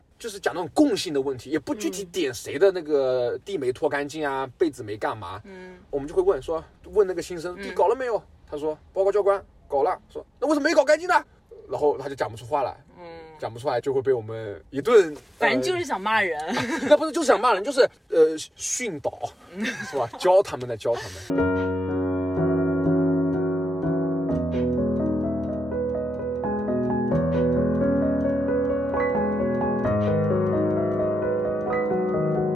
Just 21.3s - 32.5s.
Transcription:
<<
  \new Staff \with { instrumentName = "Grand piano" } { \time 6/8 \key e \lydian \tempo 4. = 43 << { ais'2~ ais'8 r8 | r2. | r2 <gis'' cis''' b'''>4 | r2 <fis'' dis''' b'''>4 | } \\ { r2. | dis''16 b'16 cis''16 dis''16 e''16 dis''16 b'16 dis''16 b'16 gis''16 dis''16 gis''16 | cis''16 b'16 cis''16 cis''16 dis''16 cis''16 b'16 cis''16 b'16 gis''16 cis''16 gis''16 | dis''16 b'16 cis''16 dis''16 e''16 dis''16 b'16 dis''16 b'16 fis''16 dis''16 fis''16 | } >> }
  \new Staff \with { instrumentName = "Grand piano" } { \clef bass \time 6/8 \key e \lydian fis,8 <cis' fis'>8 <e cis' fis'>8 <e cis' fis'>8 <cis' fis'>8 <e cis' fis'>8 | e,16 b,16 gis16 dis'8 r4 gis16 b,16 gis16 | e,16 b,16 gis16 cis'8 r4 gis16 b,16 gis16 | gis,16 dis16 fis16 dis'8 r4 fis16 dis16 fis16 | }
>>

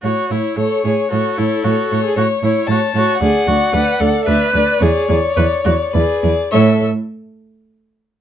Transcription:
<<
  \new Staff \with { instrumentName = "Violin" } { \time 3/4 \key a \major \tempo 4 = 111 cis''8 cis''8 cis''8 cis''8 cis''8 cis''8 | cis''8 cis''8 cis''8 cis''8 cis''8 cis''8 | d''8 d''8 d''8 d''8 d''8 d''8 | d''8 d''8 d''8 d''8 d''8 d''8 |
e''8 r2 r8 | }
  \new Staff \with { instrumentName = "Violin" } { \time 3/4 \key a \major r4 cis''4 a'4~ | a'4 cis''4 a''4 | fis''2 e''8 d''8 | cis''2 b'8 r8 |
cis''8 r2 r8 | }
  \new Staff \with { instrumentName = "Viola" } { \time 3/4 \key a \major fis'8 e'8 a'8 gis'8 fis'8 e'8 | fis'8. gis'16 fis'8 e'8 fis'8 fis'8 | gis'8 fis'8 b'8 a'8 b'4 | gis'8 gis'8 b'8 fis'8 gis'4 |
a'8 r2 r8 | }
  \new Staff \with { instrumentName = "Cello" } { \clef bass \time 3/4 \key a \major a,8 a,8 a,8 a,8 a,8 a,8 | a,8 a,8 a,8 a,8 a,8 a,8 | d,8 d,8 d,8 d,8 d,8 d,8 | e,8 e,8 e,8 e,8 e,8 e,8 |
a,8 r2 r8 | }
>>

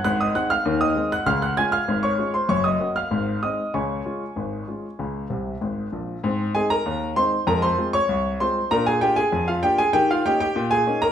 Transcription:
<<
  \new Staff \with { instrumentName = "Grand piano" } { \time 2/4 \key des \major \tempo 4 = 97 <ges'' ges'''>16 <ees'' ees'''>16 <ges'' ges'''>16 <f'' f'''>8 <ees'' ees'''>8 <ges'' ges'''>16 | <f'' f'''>16 <ges'' ges'''>16 <aes'' aes'''>16 <f'' f'''>8 <des'' des'''>8 <c'' c'''>16 | <des'' des'''>16 <ees'' ees'''>8 <f'' f'''>8. <ees'' ees'''>8 | <des'' aes'' des'''>2~ |
<des'' aes'' des'''>4 r4 | \key aes \major r8 <aes' aes''>16 <bes' bes''>8. <c'' c'''>8 | <bes' bes''>16 <c'' c'''>8 <des'' des'''>8. <c'' c'''>8 | <bes' bes''>16 <aes' aes''>16 <g' g''>16 <aes' aes''>8 <f' f''>16 <g' g''>16 <aes' aes''>16 |
<g' g''>16 <f' f''>16 <g' g''>16 <g' g''>8 <aes' aes''>8 <bes' bes''>16 | }
  \new Staff \with { instrumentName = "Grand piano" } { \clef bass \time 2/4 \key des \major <aes,, aes,>8 <aes c' ees'>8 <ees, ees>8 <aes c' ees'>8 | <des, des>8 <aes des' f'>8 <aes,, aes,>8 <aes des' f'>8 | <ges,, ges,>8 <bes des' ges'>8 <aes,, aes,>8 <aes c' ees'>8 | <des, des>8 <aes des' f'>8 <aes,, aes,>8 <aes des' f'>8 |
<des, des>8 <c, c>8 <aes,, aes,>8 <bes,, bes,>8 | \key aes \major <aes, c'>8 <aes c' ees'>8 ees,8 <aes c' ees'>8 | <f, aes>8 <aes c' f'>8 c,8 <aes c' f'>8 | <bes, d'>8 <bes d' f'>8 f,8 <bes d' f'>8 |
ees8 <bes des' ees'>8 bes,8 <bes des' ees'>8 | }
>>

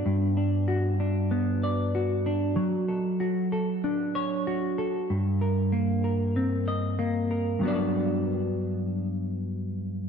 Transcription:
\new Staff \with { instrumentName = "Clean electric guitar" } { \time 4/4 \key d \major \tempo 4 = 95 <g, b d' fis' d''>8 d'8 fis'8 d'8 b8 d''8 fis'8 d'8 | fis8 a'8 fis'8 a'8 d'8 cis''8 fis'8 a'8 | g,8 bes'8 bes8 bes'8 c'8 ees''8 bes8 bes'8 | <g, fis b d' fis' d''>1 | }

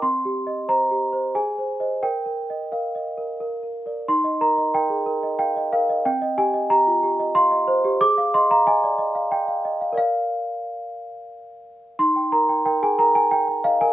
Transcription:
\new Staff \with { instrumentName = "Celesta" } { \time 3/4 \key ees \major \tempo 4 = 91 << { c'''4 bes''4 aes''4 | g''4 f''4. r8 | c'''8 bes''8 g''4 g''8 f''8 | g''8 aes''8 bes''4 c'''4 |
d'''8 c'''16 bes''16 aes''4 g''4 | f''2~ f''8 r8 | c'''8 bes''8 g''16 aes''16 bes''16 aes''16 g''8 f''16 aes''16 | } \\ { \tuplet 3/2 { c'8 g'8 ees''8 c''8 g'8 c''8 aes'8 c''8 <c'' ees''>8 } | \tuplet 3/2 { bes'8 bes'8 ees''8 bes'8 ees''8 bes'8 bes'8 bes'8 <bes' d''>8 } | ees'16 ees''16 bes'16 ees''16 bes'16 aes'16 bes'16 ees''16 f''16 ees''16 bes'16 ees''16 | c'16 ees''16 g'16 ees''16 g'16 f'16 g'16 ees''16 f''16 ees''16 c''16 g'16 |
aes'16 f''16 ees''16 f''16 ees''16 d''16 ees''16 f''8 f''16 ees''16 f''16 | <bes' d''>2. | ees'16 g''16 bes'16 g''16 bes'16 aes'16 bes'16 g''16 aes''16 g''16 ees''16 bes'16 | } >> }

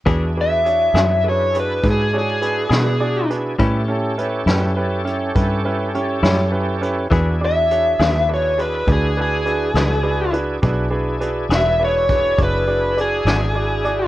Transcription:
<<
  \new Staff \with { instrumentName = "Lead electric guitar" } { \time 12/8 \key e \mixolydian \tempo 4. = 68 r8 e''4. cis''8 b'8 gis'8 gis'2 r8 | r1. | r8 e''4. cis''8 b'8 gis'8 gis'2 r8 | r4. e''8 cis''4 b'4 gis'2 | }
  \new Staff \with { instrumentName = "Upright piano" } { \time 12/8 \key e \mixolydian <d' fis' gis' b'>8 <d' fis' gis' b'>8 <d' fis' gis' cis''>8 <d' fis' gis' cis''>8 <d' fis' gis' b'>8 <d' fis' gis' b'>8 <d' fis' gis' b'>8 <d' fis' gis' cis''>8 <d' fis' gis' b'>8 <d' fis' gis' b'>8 <d' fis' gis' d''>8 <d' fis' gis' b'>8 | <cis' e' g' b'>8 <cis' e' g' a'>8 <cis' e' g' b'>8 <cis' e' g' b'>8 <cis' e' g' b'>8 <cis' e' g' cis''>8 <cis' e' g' b'>8 <cis' e' g' b'>8 <cis' e' g' cis''>8 <cis' e' g' cis''>8 <cis' e' g' b'>8 <cis' e' g' b'>8 | <d' fis' gis' b'>8 <d' fis' gis' d''>8 <d' fis' gis' cis''>8 <d' fis' gis' b'>8 <d' fis' gis' b'>8 <d' fis' gis' b'>8 <d' fis' gis' b'>8 <d' fis' gis' b'>8 <d' fis' gis' b'>8 <d' fis' gis' b'>8 <d' fis' gis' b'>8 <d' fis' gis' b'>8 | <d' fis' gis' b'>8 <d' fis' gis' b'>8 <d' fis' gis' b'>8 <d' fis' gis' b'>8 <d' fis' gis' b'>8 <d' fis' gis' b'>8 <d' fis' gis' d''>8 <d' fis' gis' d''>8 <d' fis' gis' d''>8 <d' fis' gis' d''>8 <d' fis' gis' d''>8 <d' fis' gis' d''>8 | }
  \new Staff \with { instrumentName = "Tonewheel organ" } { \time 12/8 \key e \mixolydian <d' e' gis'>1. | <cis' g' a'>1. | <d' e' gis'>1. | <d' e' gis'>1. | }
  \new Staff \with { instrumentName = "Clean electric guitar" } { \time 12/8 \key e \mixolydian <e b d' gis'>8 r4 <e b d' gis'>8 r2 r8 <e b d' gis'>8 r4 | <a, g cis' e'>8 r4 <a, g cis' e'>8 r2 r8 <a, g cis' e'>8 r4 | <e b d' gis'>8 r4 <e b d' gis'>8 r2 r8 <e b d' gis'>8 r4 | r4. <e b d' gis'>8 r2 r8 <e b d' gis'>8 r4 | }
  \new Staff \with { instrumentName = "Fingered electric bass" } { \clef bass \time 12/8 \key e \mixolydian e,4. fis,4. gis,4. b,4. | a,4. fis,4. g,4. fis,4. | e,4. dis,4. d,4. cis,4. | b,,4. e,,4. fis,,4. gis,,4. | }
  \new DrumStaff \with { instrumentName = "Drums" } \drummode { \time 12/8 <hh bd>4 hh8 <hh sn>4 hh8 <hh bd>4 hh8 <hh sn>4 hh8 | <hh bd>4 hh8 <hh sn>4 hh8 <hh bd>4 hh8 <hh sn>4 hh8 | <hh bd>4 hh8 <hh sn>4 hh8 <hh bd>4 hh8 <hh sn>4 hh8 | <hh bd>4 hh8 <hh sn>4 <hh bd>8 <hh bd>4 hh8 <hh sn>4 hh8 | }
>>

